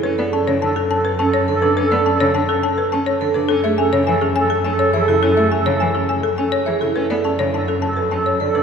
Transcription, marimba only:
X:1
M:3/4
L:1/16
Q:1/4=104
K:F#m
V:1 name="Marimba"
B d a c a A a B a c z B | B d a c a A a B a c z B | A e g c g G g A g c e A | A e g c g G g A g c e A |
B d a c a A a B a c d B |]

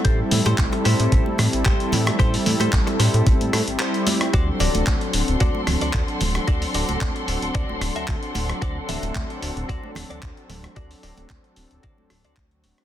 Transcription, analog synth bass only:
X:1
M:4/4
L:1/16
Q:"Swing 16ths" 1/4=112
K:Dmix
V:1 name="Analog synth bass" clef=bass
A,,, z A,, A,, A,,, z A,, A,, A,,, z A,, A,,, A,,, z A,, z | A,,, z A,, A,, A,,, z A,, A,, A,,, A,, A,, A,,, z4 | D,, z D,,, D,,, D,, z D,,, D,,, D,, z D,,, D,, D,, z D,,, z | D,, z D,,, D,,, D,, z D,,, D,,, D,, D,,, D,,, D,, D,, z D,,, z |
D,, z D,,, D,,, D,, z D,,, D,,, D,, z D,,, D,, D,, z D,,, z | D,, z D,,, D,,, D,, z D,,, D,,, D,, D,,, D,,, D,, D,,2 D,,, z |]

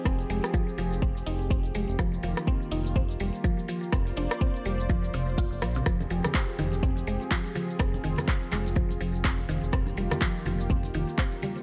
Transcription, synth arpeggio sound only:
X:1
M:4/4
L:1/16
Q:"Swing 16ths" 1/4=124
K:Fdor
V:1 name="Synth arpeggio sound" clef=bass
C z A, z F, z F, z C z E z C z A, z | F, z F, z C z E z C z G, z F, z F, z | C z D z C z G, z F, z C, z F z F, C, | F, z F, z C z E, z C z A, z F, z F, z |
C z E, z C z A, z F, z F, z C z E, z | C z G, z F, z F, z C z E, z C z G, z |]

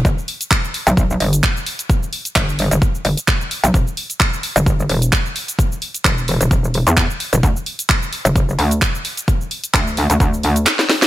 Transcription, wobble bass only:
X:1
M:4/4
L:1/16
Q:"Swing 16ths" 1/4=130
K:G
V:1 name="Wobble bass" clef=bass
G,,, z6 B,,,3 G,,,2 z4 | z4 G,,,3 G,,, z2 G,,, z4 B,,, | E,,, z6 G,,,3 E,,,2 z4 | z4 E,,,3 E,,, E,,,3 E,,2 z2 E,,, |
D,, z6 F,,,3 D,,2 z4 | z4 D,,3 D,, D,,4 z4 |]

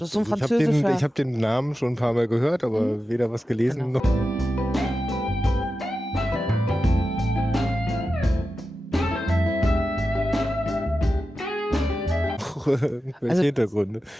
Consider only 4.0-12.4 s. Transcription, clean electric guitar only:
X:1
M:4/4
L:1/16
Q:"Swing 16ths" 1/4=86
K:Am
V:1 name="Clean electric guitar"
[A,CGB] z2 [CGB] z2 [A,CGB] z [A,CGB] z4 [CGB] z [CGB] | [F,A,CE] z2 [A,CE] z2 [F,A,CE] z [F,A,CE] z4 [A,CE] z [A,CE] | [E,^G,D=G] z2 [^G,D=G] z2 [E,^G,D=G] z [E,^G,D=G] z4 [^G,D=G] z [^G,D=G] |]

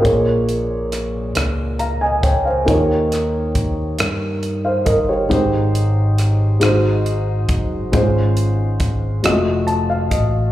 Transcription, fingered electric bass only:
X:1
M:6/8
L:1/8
Q:3/8=46
K:Ab
V:1 name="Fingered electric bass" clef=bass
B,,,3 D,,2 D,, | E,,3 G,,2 G,,, | A,,,3 A,,,2 _G,,, | A,,,3 F,,,2 =A,,, |]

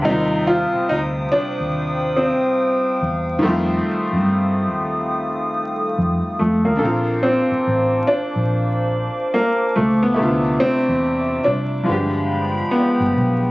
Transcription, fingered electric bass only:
X:1
M:4/4
L:1/16
Q:"Swing 16ths" 1/4=71
K:Fmix
V:1 name="Fingered electric bass" clef=bass
E,,3 z D,,2 z E,,4 z3 =E,,2 | F,,2 z G,,3 E,,4- E,, z F,, z F,, E,, | B,,,3 z A,,,2 z B,,,4 z3 _D,,2 | D,,2 z =E,,3 C,,2 G,,,4 z G,,, =B,,,2 |]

